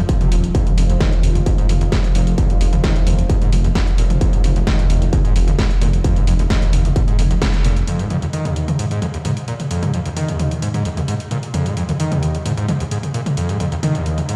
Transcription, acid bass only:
0.09 F2
0.21 C3
0.32 A#2
0.55 F2
0.67 G#2
0.78 F2
0.90 D#2
1.01 D#3
1.12 D#2
1.35 F2
1.46 G#2
1.58 G#2
1.69 F2
1.81 D#2
1.92 G#2
2.15 A#2
2.38 F2
2.50 G#2
2.61 F2
2.73 D#2
2.84 D#3
2.96 D#2
3.19 F2
3.30 G#2
3.41 G#2
3.52 F2
3.64 D#2
3.75 G#2
3.98 A#2
4.21 F2
4.33 G#2
4.44 F2
4.56 D#2
4.67 D#3
4.79 D#2
5.02 F2
5.13 G#2
5.25 G#2
5.36 F2
5.48 D#2
5.59 G#2
5.81 A#2
6.04 F2
6.16 G#2
6.27 F2
6.39 D#2
6.50 D#3
6.62 D#2
6.85 F2
6.96 G#2
7.08 G#2
7.19 F2
7.31 D#2
7.42 G#2
7.65 A#2
7.88 F2
7.99 G#2
8.10 F2
8.22 D#2
8.33 D#3
8.45 D#2
8.68 F2
8.79 G#2
8.91 G#2
9.02 F2
9.14 D#2
9.25 G#2
9.48 A#2
9.71 F2
9.83 G#2
9.94 F2
10.06 D#2
10.17 D#3
10.29 D#2
10.51 F2
10.62 G#2
10.74 G#2
10.85 F2
10.97 D#2
11.08 G#2
11.31 A#2
11.54 F2
11.66 G#2
11.77 F2
11.89 D#2
12.00 D#3
12.12 D#2
12.35 F2
12.46 G#2
12.58 G#2
12.69 F2
12.80 D#2
12.91 G#2
13.14 A#2
13.37 F2
13.49 G#2
13.60 F2
13.72 D#2
13.83 D#3
13.95 D#2
14.18 F2
14.29 G#2

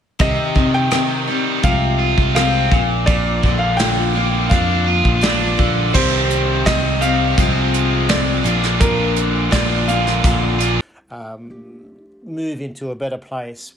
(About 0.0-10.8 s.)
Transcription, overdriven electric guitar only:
0.21 C3
0.56 D#3
0.93 D#3
1.28 G3
1.63 C3
1.99 F4
2.36 C4
2.72 A#2
3.07 A#2
3.43 D3
3.80 D3
4.15 A#3
4.51 D4
4.88 F4
5.23 D4
5.59 D3
5.93 C3 D#3 G3 C4 G4
7.01 C3 D#3 G3 C4 G4
7.37 C3 F3 G#3 C4 F4
8.44 A#2 D3 A#3 D4 F4
9.51 A#2 D3 A#3 D4 F4
10.58 A#2 D3 A#3 D4 F4

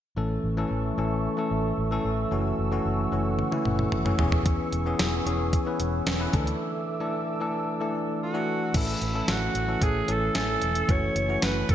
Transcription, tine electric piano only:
0.17 E3 A3 C#4 A4
0.57 E3 A3 C#4 A4
0.98 E3 A3 C#4 A4
1.37 E3 A3 C#4 A4
1.91 E3 A3 C#4 A4
2.31 E3 A3 C#4 F#4
2.72 E3 A3 C#4 F#4
3.12 E3 A3 C#4 F#4
3.52 E3 A3 C#4 E4
4.05 E3 A3 C#4 F#4
4.19 E3 B3 C#4 G#4
4.86 E3 B3 C#4 G#4
5.26 E3 B3 C#4 G#4
5.66 E3 B3 C#4 B4
6.20 E3 B3 C#4 B4
6.33 D3 A3 D4 A4
6.39 E3
7.00 E3 A3 D4 A4
7.40 E3 A3 D4 A4
7.80 E3 A3 D4 A4
8.34 E3 A3 D4 F#4
8.74 E3 A3 C#4 A4
9.14 E3 A3 C#4 A4
9.68 E3 A3 C#4 A4
10.08 E3 A3 C#4 A4
10.35 E3 A3 C#4 G#5
10.88 E3 A3 C#4 F#4
11.29 E3 A3 C#4 F#4

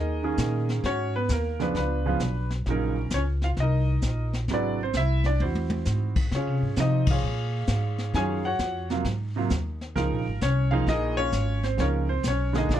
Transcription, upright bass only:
Already playing: D#2
0.38 A#2
0.84 G#2
1.29 D#2
1.75 C#2
2.20 B1
2.66 A#1
3.11 C#2
3.57 C2
4.03 A#1
4.48 G#1
4.94 C2
5.40 E2
5.86 G#2
6.31 C#3
6.47 C3
6.62 G#2
6.77 C3
7.23 A#2
7.68 G#2
8.14 F#2
8.59 F2
9.05 G#2
9.50 D#2
9.96 C#2
10.12 A#1
10.27 G#1
10.41 C2
10.87 A#1
11.32 G#1
11.78 C#2
12.23 B1
12.69 A#1

